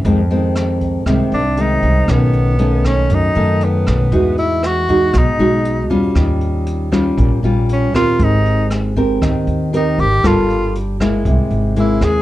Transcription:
0.05 upright bass F2, nylon-string guitar F2 D#3 G#3 C4, kick, closed hi-hat
0.30 nylon-string guitar D#3 G#3 C4, closed hi-hat
0.55 cross-stick, closed hi-hat
0.81 kick, closed hi-hat
1.06 upright bass C2, nylon-string guitar C3 D#3 G#3 C4, kick, cross-stick, closed hi-hat
1.32 upright bass C2, tenor saxophone D4, closed hi-hat
1.57 nylon-string guitar D#3 G#3 C4, closed hi-hat
1.61 tenor saxophone D#4
1.83 upright bass C2, kick, closed hi-hat
2.08 upright bass B1, nylon-string guitar B2 D#3 A3 C#4, tenor saxophone B3, kick, cross-stick, closed hi-hat
2.33 closed hi-hat
2.58 nylon-string guitar D#3 A3 C#4, closed hi-hat
2.84 tenor saxophone C#4, kick, cross-stick, closed hi-hat
3.10 upright bass F#2, nylon-string guitar F#2, kick, closed hi-hat
3.14 tenor saxophone D#4
3.35 upright bass F#2, nylon-string guitar D#3 A3 C#4, closed hi-hat
3.61 tenor saxophone B3, closed hi-hat
3.86 upright bass B1, kick, cross-stick, closed hi-hat
4.12 upright bass E2, nylon-string guitar E3 G#3 D#4 F#4, kick, closed hi-hat
4.38 tenor saxophone E4, closed hi-hat
4.63 tenor saxophone F#4, cross-stick, closed hi-hat
4.88 nylon-string guitar G#3 D#4 F#4, kick, closed hi-hat
5.13 upright bass B1, nylon-string guitar B2, kick, cross-stick, closed hi-hat
5.18 tenor saxophone D#4
5.39 upright bass B1, nylon-string guitar G#3 D#4 F#4, closed hi-hat
5.65 closed hi-hat
5.90 upright bass E2, nylon-string guitar G3 C#4 F4, kick, closed hi-hat
6.15 upright bass D#2, nylon-string guitar D#3, kick, cross-stick, closed hi-hat
6.41 closed hi-hat
6.66 closed hi-hat
6.92 nylon-string guitar G3 C#4 F4, kick, cross-stick, closed hi-hat
7.18 upright bass A#1, nylon-string guitar A#2, kick, closed hi-hat
7.43 upright bass A#1, nylon-string guitar G3 C#4 F4, closed hi-hat
7.69 tenor saxophone C#4, closed hi-hat
7.94 upright bass D#2, nylon-string guitar C4 G4 A#4, tenor saxophone F4, kick, cross-stick, closed hi-hat
8.19 upright bass G#1, nylon-string guitar G#3, kick, closed hi-hat
8.23 tenor saxophone D#4
8.45 closed hi-hat
8.70 cross-stick, closed hi-hat
8.96 nylon-string guitar C4 G4 A#4, kick, closed hi-hat
9.22 upright bass D#2, nylon-string guitar D#3, kick, cross-stick, closed hi-hat
9.47 upright bass D#2, closed hi-hat
9.73 nylon-string guitar C4 G4 A#4, tenor saxophone D#4, closed hi-hat
9.98 upright bass G#1, tenor saxophone G4, kick, closed hi-hat
10.23 upright bass G1, nylon-string guitar G3 A#3 F4 A4, tenor saxophone F4, kick, cross-stick, closed hi-hat
10.50 closed hi-hat
10.75 closed hi-hat
11.00 nylon-string guitar G#3 A#3 E4, kick, cross-stick, closed hi-hat
11.25 upright bass C2, nylon-string guitar C3, kick, closed hi-hat
11.51 upright bass G#1, closed hi-hat
11.76 nylon-string guitar G#3 A#3 E4, tenor saxophone E4, closed hi-hat
12.01 upright bass D#2, tenor saxophone G#4, kick, cross-stick, closed hi-hat

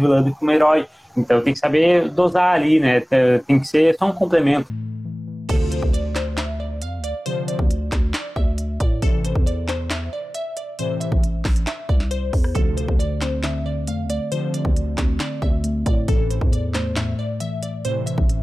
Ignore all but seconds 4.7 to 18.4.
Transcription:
Already playing: synth keys A2 E3 A3
4.83 synth keys A2
5.05 synth keys E3
5.27 synth keys E3
5.49 808-style bass D2, analog polysynth C3 D3 F3, synth pluck A4, kick, closed hi-hat, crash
5.71 synth pluck C5, closed hi-hat
5.82 808-style bass D2, kick
5.93 synth pluck D5, closed hi-hat
6.16 synth pluck C5, snare, clap, closed hi-hat
6.38 synth pluck E5, snare, clap, closed hi-hat
6.60 synth pluck D5
6.82 808-style bass F2, synth pluck F5, closed hi-hat
6.98 808-style bass D2
7.04 synth pluck D5, closed hi-hat
7.26 analog polysynth C3 D3 F3, synth pluck C5, closed hi-hat
7.48 synth pluck D5, closed hi-hat
7.59 808-style bass D2, kick
7.71 closed hi-hat
7.92 808-style bass D2, kick, cross-stick, snare, clap, closed hi-hat
8.14 synth pluck D5, snare, clap, closed hi-hat
8.36 808-style bass D2, synth pluck E5, kick
8.58 closed hi-hat
8.80 808-style bass A2, synth pluck D5, kick, closed hi-hat
9.02 808-style bass A1, analog polysynth A2 C3 E3, synth pluck A4, kick, closed hi-hat
9.25 synth pluck C5, closed hi-hat
9.35 808-style bass E2, kick
9.46 synth pluck D5, closed hi-hat
9.68 synth pluck C5, snare, clap, closed hi-hat
9.90 synth pluck E5, snare, clap, closed hi-hat
10.13 synth pluck D5
10.34 synth pluck E5, closed hi-hat
10.57 synth pluck D5, closed hi-hat
10.79 analog polysynth A2 C3 E3, synth pluck C5, closed hi-hat
11.00 synth pluck E5, closed hi-hat
11.12 808-style bass A1, kick
11.24 closed hi-hat
11.45 808-style bass A1, kick, cross-stick, snare, clap, closed hi-hat, open hi-hat
11.56 closed hi-hat
11.67 synth pluck E5, snare, clap, closed hi-hat
11.89 808-style bass C2, synth pluck D5, kick
12.00 snare
12.11 synth pluck C5, closed hi-hat
12.33 808-style bass E2, kick, open hi-hat
12.44 cross-stick
12.55 808-style bass D2, analog polysynth C3 D3 F3, synth keys D3, synth pluck A4, kick, closed hi-hat
12.77 synth keys D3, synth pluck C5, closed hi-hat
12.88 808-style bass D2, kick
12.99 synth keys D3, synth pluck D5, closed hi-hat
13.21 synth keys C4, synth pluck C5, snare, clap, closed hi-hat
13.43 synth keys D3, synth pluck E5, snare, clap, closed hi-hat
13.66 synth keys D3, synth pluck D5
13.87 808-style bass F2, synth keys A3, synth pluck F5, closed hi-hat
14.04 808-style bass D2
14.10 synth keys A3, synth pluck D5, closed hi-hat
14.32 analog polysynth C3 D3 F3, synth keys D3, synth pluck C5, closed hi-hat
14.54 synth keys D3, synth pluck D5, closed hi-hat
14.65 808-style bass D2, kick
14.76 synth keys D3, closed hi-hat
14.98 808-style bass D2, synth keys C4, kick, cross-stick, snare, clap, closed hi-hat
15.20 synth keys D3, synth pluck D5, snare, clap, closed hi-hat
15.42 808-style bass D2, synth keys D3, synth pluck E5, kick
15.64 synth keys A3, closed hi-hat
15.86 808-style bass A2, synth keys A3, synth pluck D5, kick, closed hi-hat
16.08 808-style bass A1, analog polysynth A2 C3 E3, synth keys A2, synth pluck A4, kick, closed hi-hat
16.30 synth keys A2, synth pluck C5, closed hi-hat
16.41 808-style bass E2, kick
16.52 synth keys A2, synth pluck D5, closed hi-hat
16.74 synth keys A3, synth pluck C5, snare, clap, closed hi-hat
16.96 synth keys A2, synth pluck E5, snare, clap, closed hi-hat
17.18 synth keys A2, synth pluck D5
17.40 synth keys E3, synth pluck E5, closed hi-hat
17.63 synth keys E3, synth pluck D5, closed hi-hat
17.85 analog polysynth A2 C3 E3, synth keys A2, synth pluck C5, closed hi-hat
18.06 synth keys A2, synth pluck E5, closed hi-hat
18.18 808-style bass A1, kick
18.29 synth keys A2, closed hi-hat

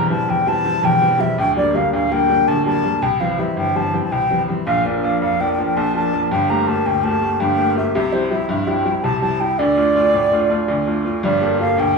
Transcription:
Already playing: upright piano E1
0.10 upright piano E3 G3 C4, flute A5
0.29 upright piano E2, flute G5
0.46 upright piano E3 G3 C4, flute A5
0.65 upright piano E3 G3 C4
0.83 upright piano E1 E2, flute G5
1.01 upright piano E3 G3 C4
1.19 upright piano E3 G3 C4, flute E5
1.38 upright piano D1 D2, flute G5
1.57 upright piano D3 G3 A#3, flute D5
1.74 upright piano D3 G3 A#3, flute F5
1.93 upright piano D2, flute F5
2.11 upright piano D3 G3 A#3, flute G5
2.29 upright piano D3 G3 A#3
2.48 upright piano D1 D2, flute A5
2.65 upright piano D3 G3 A#3, flute A5
2.84 upright piano D3 G3 A#3
3.02 upright piano C2, flute G5
3.20 upright piano E3 G3 C4, flute F5
3.38 upright piano E3 G3 C4, flute E5
3.57 upright piano G1, flute G5
3.75 upright piano E3 G3 C4, flute A5
3.93 upright piano E3 G3 C4
4.05 flute A5
4.12 upright piano C2, flute G5
4.30 upright piano E3 G3 C4
4.48 upright piano E3 G3 C4
4.67 upright piano A#1 A#2, flute F5
4.84 upright piano F3 A#3 D4
5.03 upright piano F3 A#3 D4, flute F5
5.22 upright piano F2, flute F5
5.40 upright piano F3 A#3 D4, flute G5
5.52 flute G5
5.58 upright piano F3 A#3 D4
5.65 flute G5
5.77 upright piano A#1 A#2, flute A5
5.94 upright piano F3 A#3 D4, flute A5
6.13 upright piano F3 A#3 D4
6.31 upright piano G1 G2, flute G5
6.50 upright piano A3 A#3 G4, flute A#5
6.67 upright piano A3 A#3 G4, flute A5
6.86 upright piano D2, flute G5
7.04 upright piano A3 A#3 G4, flute A5
7.22 upright piano A3 A#3 G4
7.40 upright piano G1 G2, flute G5
7.58 upright piano A3 A#3 G4
7.76 upright piano A3 A#3 G4, flute E5
7.95 upright piano C2 C3, flute E5
8.13 upright piano G3 C4 E4, flute C5
8.31 upright piano G3 C4 E4, flute E5
8.49 upright piano G2, flute E5
8.67 upright piano G3 C4 E4, flute G5
8.85 upright piano G3 C4 E4
9.04 upright piano C2 C3, flute A5
9.22 upright piano G3 C4 E4, flute A5
9.40 upright piano G3 C4 E4, flute G5
9.59 upright piano D2 D3, flute D5
9.77 upright piano A3 D4 F4
9.95 upright piano A3 D4 F4
10.14 upright piano A2
10.32 upright piano A3 D4 F4
10.50 upright piano A3 D4 F4
10.68 upright piano D2 D3
10.87 upright piano A3 D4 F4
11.05 upright piano A3 D4 F4
11.23 upright piano G1 G2, flute D5
11.41 upright piano A#3 G4 A4
11.59 upright piano A#3 G4 A4, flute F5
11.78 upright piano D2, flute G5

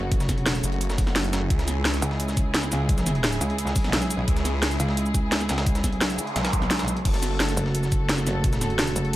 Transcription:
Already playing: wobble bass F#1, string section C#3 F#3 A3 F#4
0.12 kick, closed hi-hat
0.20 wobble bass F1, snare, closed hi-hat, shaker
0.29 kick, snare, closed hi-hat, shaker
0.38 closed hi-hat
0.46 wobble bass E1, snare, closed hi-hat
0.55 closed hi-hat, shaker
0.64 detuned saw bass F#1, closed hi-hat, shaker
0.72 closed hi-hat
0.81 closed hi-hat
0.90 snare, shaker
0.98 kick, closed hi-hat, open hi-hat, shaker
1.07 snare
1.16 detuned saw bass F#1, snare, closed hi-hat
1.24 closed hi-hat, shaker
1.33 snare, closed hi-hat, shaker
1.50 detuned saw bass C#2, string section G#3 E4 G#4, kick, closed hi-hat
1.59 snare, closed hi-hat
1.68 snare, closed hi-hat, shaker
1.85 snare, closed hi-hat
1.94 closed hi-hat, shaker
2.02 wobble bass C#2, closed hi-hat, shaker
2.11 snare
2.20 closed hi-hat
2.28 snare, shaker
2.37 kick, closed hi-hat, shaker
2.54 snare, closed hi-hat
2.63 snare, closed hi-hat, shaker
2.72 snare, closed hi-hat, shaker
2.89 kick, closed hi-hat
2.98 snare, closed hi-hat, shaker
3.06 snare, closed hi-hat, shaker
3.15 closed hi-hat
3.24 snare, closed hi-hat
3.32 closed hi-hat, shaker
3.41 wobble bass C#2, closed hi-hat, shaker
3.50 closed hi-hat
3.58 closed hi-hat
3.67 snare, shaker
3.76 kick, closed hi-hat, open hi-hat, shaker
3.84 snare
3.93 wobble bass B1, snare, closed hi-hat
4.02 closed hi-hat, shaker
4.10 closed hi-hat, shaker
4.28 detuned saw bass C#2, kick, closed hi-hat
4.36 snare, closed hi-hat
4.45 snare, closed hi-hat, shaker
4.62 snare, closed hi-hat
4.71 closed hi-hat, shaker
4.80 wobble bass C#2, closed hi-hat, shaker
4.89 snare
4.97 closed hi-hat
5.06 shaker
5.15 kick, closed hi-hat, shaker
5.32 snare, closed hi-hat
5.41 snare, closed hi-hat, shaker
5.49 snare, closed hi-hat, shaker
5.58 snare, closed hi-hat
5.67 kick, closed hi-hat, noise sweep
5.75 wobble bass C2, snare, closed hi-hat, shaker
5.84 kick, snare, closed hi-hat, shaker
5.93 closed hi-hat
6.01 wobble bass B1, snare, closed hi-hat
6.10 closed hi-hat, shaker
6.19 closed hi-hat, shaker
6.27 closed hi-hat
6.36 wobble bass B1, snare, closed hi-hat
6.45 snare, closed hi-hat, shaker
6.53 kick, closed hi-hat, shaker
6.62 snare
6.71 snare, closed hi-hat
6.79 snare, closed hi-hat, shaker
6.88 closed hi-hat, shaker
6.97 closed hi-hat
7.05 detuned saw bass F#1, string section C#3 A3 F#4 A4, kick, closed hi-hat, crash
7.14 snare, closed hi-hat
7.23 snare, closed hi-hat, shaker
7.40 snare, closed hi-hat
7.49 closed hi-hat, shaker
7.57 wobble bass F#1, closed hi-hat, shaker
7.66 snare
7.75 closed hi-hat
7.83 snare, shaker
7.92 kick, closed hi-hat, shaker
8.09 snare, closed hi-hat
8.18 snare, closed hi-hat, shaker
8.27 snare, closed hi-hat, shaker
8.44 kick, closed hi-hat
8.53 snare, closed hi-hat, shaker
8.61 snare, closed hi-hat, shaker
8.70 closed hi-hat
8.79 snare, closed hi-hat
8.87 closed hi-hat, shaker
8.96 wobble bass F#1, closed hi-hat, shaker
9.05 closed hi-hat

